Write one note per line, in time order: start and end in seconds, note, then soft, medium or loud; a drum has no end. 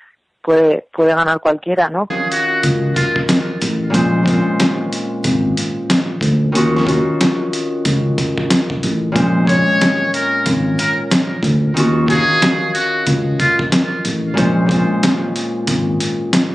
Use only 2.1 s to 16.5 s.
2.10 3.99 D#3 medium
2.10 3.93 C#4 medium
2.10 4.11 F#4 medium
2.10 2.27 G#4 medium
2.10 3.32 F5 medium
2.31 2.60 F#4 medium
2.31 closed hi-hat medium
2.63 2.91 C#2 medium
2.63 kick medium
2.63 closed hi-hat loud
2.96 3.14 F4 medium
2.96 kick medium
2.96 closed hi-hat medium
3.16 kick medium
3.29 snare loud
3.29 snare medium
3.29 closed hi-hat loud
3.62 3.89 A1 loud
3.62 closed hi-hat medium
3.90 4.22 A#2 medium
3.90 4.23 G#3 medium
3.90 4.21 C#4 medium
3.90 kick loud
3.94 4.38 A#1 loud
3.94 4.22 C5 loud
3.94 closed hi-hat medium
4.23 6.60 A#2 medium
4.23 6.60 G#3 medium
4.23 4.34 C4 medium
4.23 kick medium
4.28 6.26 C5 medium
4.28 closed hi-hat medium
4.33 6.53 C#4 medium
4.60 snare loud
4.60 snare medium
4.60 closed hi-hat medium
4.93 closed hi-hat medium
5.24 5.52 G#1 medium
5.24 kick medium
5.24 closed hi-hat loud
5.57 closed hi-hat medium
5.90 snare loud
5.90 snare medium
5.90 closed hi-hat loud
6.21 6.49 D2 medium
6.21 kick loud
6.21 closed hi-hat medium
6.52 6.99 D#2 loud
6.52 6.83 D#3 medium
6.52 6.81 C#4 medium
6.52 6.82 F4 medium
6.52 closed hi-hat medium
6.57 6.83 F#4 medium
6.76 snare soft
6.84 9.21 D#3 medium
6.84 9.15 C#4 medium
6.84 9.40 F4 medium
6.84 kick medium
6.89 9.33 F#4 medium
6.89 closed hi-hat medium
7.21 snare loud
7.21 snare medium
7.21 closed hi-hat medium
7.53 closed hi-hat medium
7.85 8.13 C#2 medium
7.85 kick medium
7.85 closed hi-hat loud
8.18 kick loud
8.18 closed hi-hat medium
8.38 kick medium
8.50 snare loud
8.50 snare medium
8.50 closed hi-hat loud
8.70 kick loud
8.83 9.11 A1 medium
8.83 closed hi-hat medium
9.12 9.44 A#2 medium
9.12 9.45 G#3 medium
9.12 9.43 C#4 medium
9.12 kick loud
9.12 closed hi-hat medium
9.16 9.60 A#1 loud
9.16 9.43 C5 loud
9.45 11.81 A#2 medium
9.45 11.81 G#3 medium
9.45 9.56 C4 soft
9.45 10.09 C#5 medium
9.45 kick medium
9.49 11.41 C#5 medium
9.49 closed hi-hat medium
9.54 11.75 C#4 medium
9.81 snare loud
9.81 snare medium
9.81 closed hi-hat medium
10.14 10.43 A#4 medium
10.14 closed hi-hat medium
10.46 10.73 G#1 loud
10.46 kick medium
10.46 closed hi-hat loud
10.79 10.98 A#4 medium
10.79 closed hi-hat medium
11.11 snare loud
11.11 snare medium
11.11 closed hi-hat loud
11.43 11.70 D2 medium
11.43 kick medium
11.43 closed hi-hat medium
11.74 12.21 D#2 loud
11.74 12.05 D#3 medium
11.74 12.03 C#4 medium
11.74 12.04 F4 medium
11.74 closed hi-hat medium
11.78 12.05 F#4 medium
12.06 14.42 D#3 medium
12.06 14.36 C#4 medium
12.06 13.76 F5 medium
12.06 kick medium
12.06 closed hi-hat medium
12.10 14.54 F#4 medium
12.10 12.71 G#4 medium
12.42 snare loud
12.42 snare medium
12.42 closed hi-hat medium
12.74 13.03 F#4 medium
12.74 closed hi-hat medium
13.07 13.34 C#2 medium
13.07 kick medium
13.07 closed hi-hat loud
13.40 13.58 F4 medium
13.40 kick medium
13.40 closed hi-hat medium
13.59 kick medium
13.72 snare loud
13.72 snare medium
13.72 closed hi-hat loud
14.05 14.32 A1 medium
14.05 closed hi-hat medium
14.34 14.82 A#1 loud
14.34 14.65 A#2 medium
14.34 14.67 G#3 medium
14.34 14.64 C#4 medium
14.34 kick loud
14.34 closed hi-hat medium
14.38 14.65 C5 loud
14.66 16.55 A#2 medium
14.66 16.55 G#3 medium
14.66 14.78 C4 soft
14.66 kick medium
14.71 16.55 C5 medium
14.71 closed hi-hat medium
14.76 16.55 C#4 medium
15.03 snare loud
15.03 snare medium
15.03 closed hi-hat medium
15.36 closed hi-hat medium
15.67 15.95 G#1 medium
15.67 kick medium
15.67 closed hi-hat loud
16.00 closed hi-hat medium
16.33 snare loud
16.33 snare medium
16.33 closed hi-hat loud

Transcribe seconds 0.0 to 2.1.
puede, puede ganar cualquiera, ¿no?